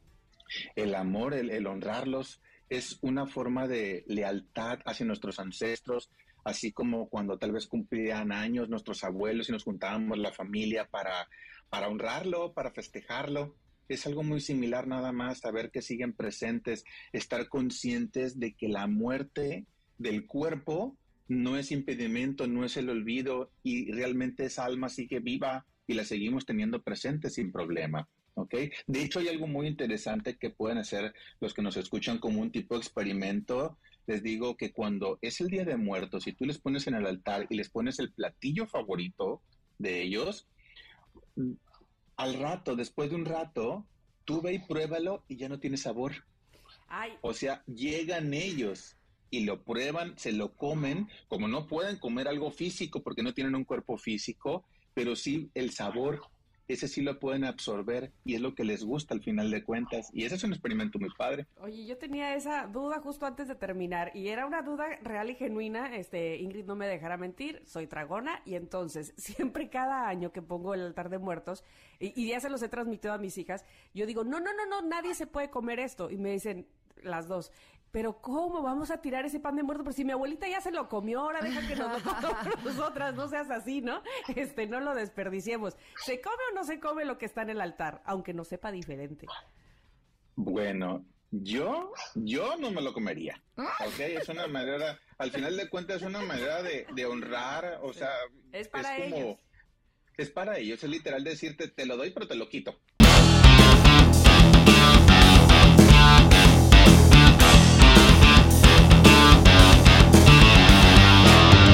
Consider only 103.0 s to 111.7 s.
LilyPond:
<<
  \new Staff \with { instrumentName = "Distorted electric guitar" } { \clef bass \time 4/4 \key e \minor \tempo 4 = 110 e,16 e,8 c8 e,16 d16 e,8 e,16 e,16 e,16 d8 e,16 fis,16~ | fis,16 e,16 e,16 e,8 d8 e,16 fis,16 e,8 g,16 e,8 d16 e,16 | e,16 e,8 c8 e,16 d16 e,8 e,16 e,16 e,16 d8 e,16 fis,16~ | fis,16 e,16 e,16 e,8 d16 a,16 fis,16 g,16 fis,16 g,8 e,8 g,8 | }
  \new Staff \with { instrumentName = "Distorted electric guitar" } { \clef bass \time 4/4 \key e \minor e,16 e,8 c8 e,16 d16 e,8 e,16 e,16 e,16 d8 e,16 fis,16~ | fis,16 e,16 e,16 e,8 d8 e,16 fis,16 e,8 g,16 e,8 d16 e,16 | e,16 e,8 c8 e,16 d16 e,8 e,16 e,16 e,16 d8 e,16 fis,16~ | fis,16 e,16 e,16 e,8 d16 a,16 fis,16 g,16 fis,16 g,8 e,8 g,8 | }
  \new Staff \with { instrumentName = "Picked electric bass" } { \clef bass \time 4/4 \key e \minor e,,16 e,,8 c,8 e,,16 d,16 e,,8 e,,16 e,,16 e,,16 d,8 e,,16 fis,,16~ | fis,,16 e,,16 e,,16 e,,8 d,8 e,,16 fis,,16 e,,8 g,,16 e,,8 d,16 e,,16 | e,,16 e,,8 c,8 e,,16 d,16 e,,8 e,,16 e,,16 e,,16 d,8 e,,16 fis,,16~ | fis,,16 e,,16 e,,16 e,,8 d,16 a,,16 fis,,16 g,,16 fis,,16 g,,8 e,,8 g,,8 | }
  \new DrumStaff \with { instrumentName = "Drums" } \drummode { \time 4/4 <cymc bd>16 bd8 bd16 <hho sn>16 <bd sn>16 bd16 bd16 hho16 bd16 bd16 bd16 <hho sn>8 bd16 bd16 | <hho bd>16 bd16 bd16 bd16 <hho sn>16 bd8 bd16 <hho bd>16 <bd sn>8 bd16 <hho sn>8 bd16 bd16 | <cymc bd>16 bd8 bd16 <hho sn>16 bd16 bd16 bd16 hho16 <bd sn>16 bd16 bd16 <hho sn>8 bd16 bd16 | <hho bd>16 bd16 bd16 bd16 <hho sn>16 <bd sn>16 bd16 bd16 <hho bd>16 bd16 bd8 sn8 toml16 tomfh16 | }
>>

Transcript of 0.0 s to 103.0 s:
El amor, el, honrarlos, es una forma de lealtad hacia nuestros ancestros, así como cuando tal vez cumplían años nuestros abuelos y nos juntábamos la familia para, para honrarlo, para festejarlo. Es algo muy similar nada más, saber que siguen presentes, estar conscientes de que la muerte del cuerpo no es impedimento, no es el olvido y realmente esa alma sigue viva y la seguimos teniendo presente sin problema. ¿Ok? De hecho, hay algo muy interesante que pueden hacer los que nos escuchan como un tipo de experimento. Les digo que cuando es el Día de Muertos y tú les pones en el altar y les pones el platillo favorito de ellos, al rato, después de un rato, tú ve y pruébalo y ya no tiene sabor. O sea, llegan ellos y lo prueban, se lo comen, como no pueden comer algo físico porque no tienen un cuerpo físico, pero sí el sabor, ese sí lo pueden absorber y es lo que les gusta al final de cuentas. Y ese es un experimento muy padre. Oye, yo tenía esa duda justo antes de terminar y era una duda real y genuina. Este, Ingrid no me dejará mentir, soy dragona y entonces siempre cada año que pongo el altar de muertos y, y ya se los he transmitido a mis hijas, yo digo, no, no, no, no, nadie se puede comer esto. Y me dicen, las dos, pero ¿cómo vamos a tirar ese pan de muerto? Pero si mi abuelita ya se lo comió, ahora deja que nos lo comamos nosotras, no seas así, ¿no? Este, no lo desperdiciemos. ¿Se come o no se come lo que está en el altar? Aunque no sepa diferente. Bueno, yo, yo no me lo comería. ¿Ok? Es una manera, al final de cuentas, es una manera de, honrar, o sea, es para ellos. Es para ellos, es literal decirte, te lo doy, pero te lo quito.